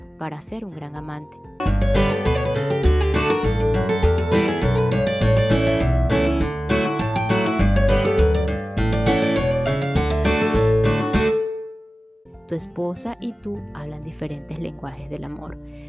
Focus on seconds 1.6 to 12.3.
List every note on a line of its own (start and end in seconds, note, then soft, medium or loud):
1.66 2.02 G1 loud
1.66 2.23 G2 medium
1.81 1.95 C#5 medium
1.94 2.10 D3 medium
1.94 2.10 G3 medium
1.94 2.11 B3 medium
1.94 2.10 G4 medium
1.94 2.12 B4 medium
2.11 2.26 B3 soft
2.11 2.25 G4 medium
2.11 2.25 A4 medium
2.25 2.61 D2 medium
2.25 2.53 B2 medium
2.25 2.35 B4 medium
2.35 2.44 C#5 loud
2.45 2.54 B4 medium
2.54 2.83 C#3 medium
2.54 2.70 A4 medium
2.70 2.83 G4 medium
2.83 3.20 D2 medium
2.83 3.13 D3 medium
2.83 3.00 F#4 medium
3.00 3.13 G4 loud
3.14 3.29 D3 loud
3.14 3.30 A3 loud
3.14 3.30 D4 medium
3.14 3.28 F#4 loud
3.14 3.29 A4 medium
3.30 3.44 D4 medium
3.30 3.43 F#4 medium
3.30 3.43 A#4 loud
3.43 3.79 A1 medium
3.43 3.72 G2 medium
3.43 3.59 A4 medium
3.60 3.73 D4 medium
3.74 4.02 F#2 medium
3.74 3.89 F#4 medium
3.89 4.02 A4 loud
4.02 4.39 E2 loud
4.02 4.60 E2 medium
4.02 4.18 G4 medium
4.18 4.31 A4 medium
4.31 4.48 E3 medium
4.31 4.48 G3 loud
4.31 4.48 B3 medium
4.31 4.46 E4 loud
4.31 4.47 B4 medium
4.47 4.62 B3 soft
4.47 4.61 E4 medium
4.47 4.61 G#4 medium
4.62 4.98 B1 medium
4.62 4.90 F#2 medium
4.62 4.78 A4 medium
4.78 4.91 B4 medium
4.92 5.20 G2 medium
4.92 5.06 C#5 medium
5.07 5.21 D5 loud
5.21 5.39 A1 medium
5.21 5.78 A2 loud
5.21 5.36 C#5 medium
5.37 5.50 D5 loud
5.50 5.76 A1 medium
5.50 5.79 E3 medium
5.50 5.79 A3 medium
5.50 5.80 C#4 medium
5.50 5.80 E4 loud
5.50 5.65 E5 medium
5.67 6.07 E5 medium
5.80 6.06 B1 medium
5.80 6.37 E2 medium
6.10 6.35 C#2 medium
6.10 6.25 E3 medium
6.10 6.26 A3 medium
6.10 6.26 C#4 loud
6.10 6.25 E4 medium
6.26 6.40 C#4 medium
6.26 6.40 E4 medium
6.40 6.76 D2 medium
6.40 6.97 D3 medium
6.69 6.85 F#3 medium
6.69 6.85 A3 medium
6.69 6.85 E4 medium
6.69 6.84 F#4 loud
6.85 7.00 E4 soft
6.85 6.99 F#4 medium
6.99 7.35 A1 medium
6.99 7.56 A2 medium
6.99 7.15 A5 medium
7.16 7.30 G5 loud
7.29 7.44 F#3 medium
7.29 7.45 A3 medium
7.29 7.45 E4 loud
7.29 7.44 F#4 medium
7.29 7.45 F#5 medium
7.45 7.59 E4 soft
7.45 7.58 F#4 medium
7.45 7.59 E5 medium
7.59 7.95 G1 medium
7.59 8.15 G2 medium
7.59 7.75 D5 medium
7.76 7.88 C#5 medium
7.88 8.04 D3 medium
7.88 8.04 G3 medium
7.88 8.04 B3 loud
7.88 8.03 G4 medium
7.88 8.04 B4 medium
8.05 8.18 B3 medium
8.05 8.18 G4 medium
8.05 8.18 A4 medium
8.18 8.54 D2 medium
8.18 8.47 F#2 medium
8.18 8.34 B4 medium
8.34 8.42 D5 loud
8.48 8.76 G2 medium
8.77 9.13 A1 loud
8.77 9.34 A2 medium
8.93 9.06 D5 medium
9.06 9.35 E3 loud
9.06 9.35 A3 medium
9.06 9.35 C#4 medium
9.06 9.35 E4 loud
9.06 9.22 F#5 loud
9.22 9.35 D5 medium
9.36 9.72 E1 medium
9.36 9.65 B2 medium
9.36 9.52 C#5 medium
9.52 9.66 D5 medium
9.66 9.94 C#3 medium
9.66 9.81 E5 medium
9.82 9.95 F5 medium
9.95 10.31 D2 loud
9.95 10.23 D3 medium
9.95 10.10 F#5 loud
10.10 10.24 E5 loud
10.24 10.53 D3 medium
10.24 10.53 A3 medium
10.24 10.53 D4 loud
10.24 10.54 F#4 loud
10.24 10.40 D5 medium
10.41 10.69 A4 medium
10.54 10.90 A1 medium
10.54 11.11 A2 medium
10.84 10.99 D3 medium
10.84 10.99 A3 medium
10.84 11.00 D4 medium
10.84 10.99 F#4 medium
11.00 11.13 D4 medium
11.00 11.13 F#4 medium
11.13 11.28 D2 medium
11.13 11.26 D3 medium
11.13 11.27 A3 medium
11.13 11.27 D4 loud
11.13 11.27 F#4 loud
11.13 11.28 A4 medium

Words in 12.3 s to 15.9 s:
Tu esposa y tú hablan diferentes lenguajes del amor.